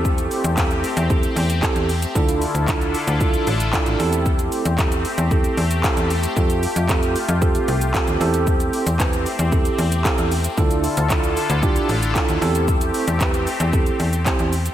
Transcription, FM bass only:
\new Staff \with { instrumentName = "FM bass" } { \clef bass \time 4/4 \key a \minor \tempo 4 = 114 e,8. e,4 e,8. e,8. e,8. | d,8. d,4 d,8. a,,8. a,,16 e,8~ | e,8. e,4 e,8. e,8. e,8. | f,8. f,4 f,8. c,8. dis,16 e,8~ |
e,8. e,4 e,8. e,8. e,8. | d,8. d,4 d,8. a,,8. dis,16 e,8~ | e,8. e,4 e,8. e,8. e,8. | }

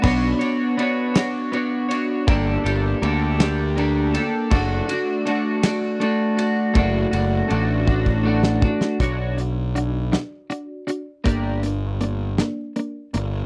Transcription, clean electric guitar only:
\new Staff \with { instrumentName = "Clean electric guitar" } { \time 6/8 \key b \minor \tempo 4. = 53 <b d' fis' cis''>8 <d' fis' cis''>8 <b d' fis' cis''>8 <d' fis' cis''>8 <b d' fis' cis''>8 <d' fis' cis''>8 | <bes d' g' a'>8 <d' g' a'>8 <bes d' g' a'>8 <d' g' a'>8 <bes d' g' a'>8 <d' g' a'>8 | <a d' fis'>8 <d' fis'>8 <a d' fis'>8 <d' fis'>8 <a d' fis'>8 <d' fis'>8 | <a d' fis'>8 <d' fis'>8 <a d' fis'>8 <d' fis'>8 <a d' fis'>8 <d' fis'>8 |
<d' fis' cis''>8 <d' fis'>8 <d' fis'>8 <d' fis'>8 <d' fis'>8 <d' fis'>8 | <bes d' g'>8 <bes d'>8 <bes d'>8 <bes d'>8 <bes d'>8 <bes d'>8 | }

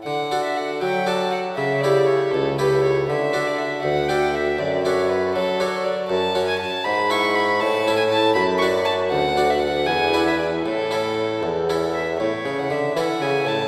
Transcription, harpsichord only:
<<
  \new Staff \with { instrumentName = "Harpsichord" } { \time 6/8 \key d \major \tempo 4. = 79 r8 <d' fis' a'>4. <d' fis' a'>4 | r8 <e' g' a'>4. <e' g' a'>4 | r8 <d' fis' a'>4. <d' fis' a'>4 | r8 <d' fis' a'>4. <d' fis' a'>4 |
\key a \major r8 <cis' fis' cis''>4 r8 <b e' e''>4 | r8 <cis' e' e''>4 r8 <d' fis' d''>4 | r8 <d' fis' d''>4 r8 <d' e' b'>4 | r8 <cis' e' a'>4. <cis' e' a'>4 |
r4. <cis' e' a'>4. | }
  \new Staff \with { instrumentName = "Harpsichord" } { \clef bass \time 6/8 \key d \major d4. fis4. | cis4. cis,4. | d4. d,4. | fis,4. fis4. |
\key a \major fis,4 r8 gis,4. | a,4. fis,4. | d,4. e,4. | a,4. e,4. |
a,8 cis8 d8 e8 cis8 a,8 | }
>>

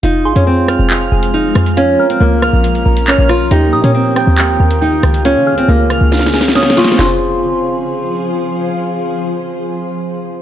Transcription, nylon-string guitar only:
\new Staff \with { instrumentName = "Nylon-string guitar" } { \time 4/4 \key f \minor \tempo 4 = 138 ees'8. des'16 c'2 ees'8 r8 | des'8. c'16 bes2 des'8 f'8 | ees'8. des'16 c'2 ees'8 r8 | des'8. c'16 bes2 des'8 f'8 |
f'2. r4 | r1 | }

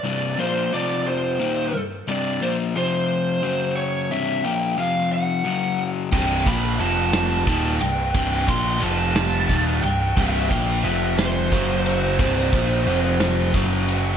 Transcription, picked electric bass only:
\new Staff \with { instrumentName = "Picked electric bass" } { \clef bass \time 6/8 \key f \lydian \tempo 4. = 59 r2. | r2. | r2. | c,,8 bes,,8 f,,4 ees,,8 c,,8 |
c,,8 bes,,8 f,,4 ees,,8 c,,8 | c,,8 bes,,8 f,,4 fis,,4 | c,,8 bes,,8 f,,4 fis,,4 | }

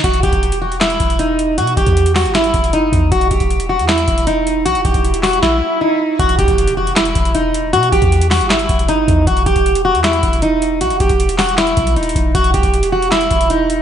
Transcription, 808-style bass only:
\new Staff \with { instrumentName = "808-style bass" } { \clef bass \time 4/4 \key e \minor \tempo 4 = 156 e,,8 dis,,16 e,,4.~ e,,16 e,,4. | b,8 e,,16 e,4 g,,8. e,,8 fis,,8 e,8 | e,,8 e,,16 e,,4 e,8. e,,4. | b,,16 e,,16 e,,16 e,,4~ e,,16 r2 |
e,,8 dis,,16 e,,4.~ e,,16 e,,4. | b,8 e,,16 e,4 g,,8. e,,8 fis,,8 e,8 | e,,8 e,,16 e,,4 e,8. e,,4. | b,,16 e,,16 e,,16 e,,4.~ e,,16 b,,8 dis,,8 e,,8 |
e,,8 dis,,16 e,,4.~ e,,16 e,,4. | }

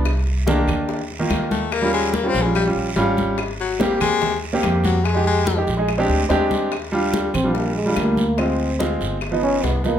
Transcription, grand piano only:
\new Staff \with { instrumentName = "Grand piano" } { \time 4/4 \key ees \major \tempo 4 = 144 r4 <ees bes d'>4~ <ees bes d'>16 r8 <ees bes f'>4 r16 | r16 <g des' f'>8. r16 <g des' f'>16 r16 <g des' f'>16 r16 <g des' f'>8 r16 <g des' f'>4 | r4 <bes c' g'>4~ <bes c' g'>16 r8 <bes c' g'>4 r16 | r16 <aes ees' g'>8. r16 <aes ees' g'>16 r16 <aes ees' aes'>16 r16 <aes c' d' g'>8 r16 <aes c' d' g'>4 |
r8 <g d' f'>4 r16 <g d' f'>8. r16 <g d' f'>8. r8 | <aes c' f'>8. r16 <aes c' f'>4 r16 <f b dis'>8. r8 <f b dis'>8 | }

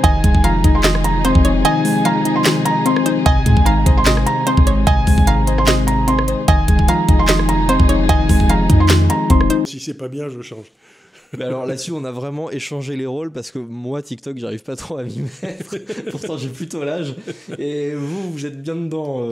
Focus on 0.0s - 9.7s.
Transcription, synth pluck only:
\new Staff \with { instrumentName = "Synth pluck" } { \time 4/4 \key f \minor \tempo 4 = 149 ees''4 f''4 ees''4 c''8 des''8 | ees''4 f''2~ f''8 c''8 | ees''4 f''4 ees''4 c''8 des''8 | ees''4 f''4 ees''4 r4 |
ees''4 f''4 ees''4 c''8 des''8 | ees''4 f''2~ f''8 c''8 | }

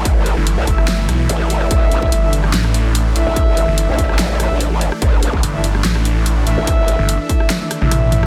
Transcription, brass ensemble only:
\new Staff \with { instrumentName = "Brass ensemble" } { \time 4/4 \key c \major \tempo 4 = 145 r4 r16 <a e' e''>4~ <a e' e''>16 r16 <a e' e''>4~ <a e' e''>16~ | <a e' e''>4~ <a e' e''>16 <a e' e''>16 r2 <a e' e''>8~ | <a e' e''>4~ <a e' e''>16 <a e' e''>4~ <a e' e''>16 <a e' e''>16 r4 r16 | r4 r16 <a e' e''>16 r2 <a e' e''>8~ |
<a e' e''>4~ <a e' e''>16 <a e' e''>4~ <a e' e''>16 r16 <a e' e''>4~ <a e' e''>16 | }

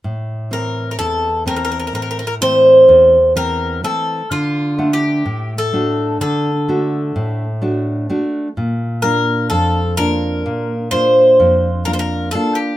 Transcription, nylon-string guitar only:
\new Staff \with { instrumentName = "Nylon-string guitar" } { \time 9/8 \key a \phrygian \tempo 4. = 42 a,8 <e c'>8 e,8 <e a c'>8 a,8 <e a c'>8 e,8 <e c'>8 <e a c'>8 | d8 <a d' fis''>8 a,8 <a d' fis'>8 d8 <a d' fis'>8 a,8 <a d' fis'>8 <a d' fis'>8 | bes,8 <bes d' f'>8 f,8 <bes d' f'>8 bes,8 <bes d' f'>8 f,8 <bes d' f'>8 <bes d' f'>8 | }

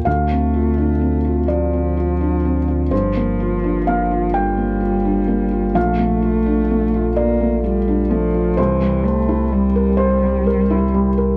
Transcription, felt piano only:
\new Staff \with { instrumentName = "Felt piano" } { \time 6/8 \key d \minor \tempo 4. = 42 << { f''4. d''4. | c''4 f''8 g''4. | f''4. d''4. | c''4. c''4. | } \\ { d,16 c'16 f'16 d'16 c'16 f'8 c'16 f'16 d'16 c'16 f'16 | g,16 bes16 f'16 d'16 bes16 f'8 bes16 f'16 d'16 bes16 f'16 | bes,,16 a16 f'16 d'16 a16 f'8 a16 f'16 d'16 a16 f'16 | c,16 g16 c''16 e'16 g16 bes'8 g16 bes'16 e'16 g16 bes'16 | } >> }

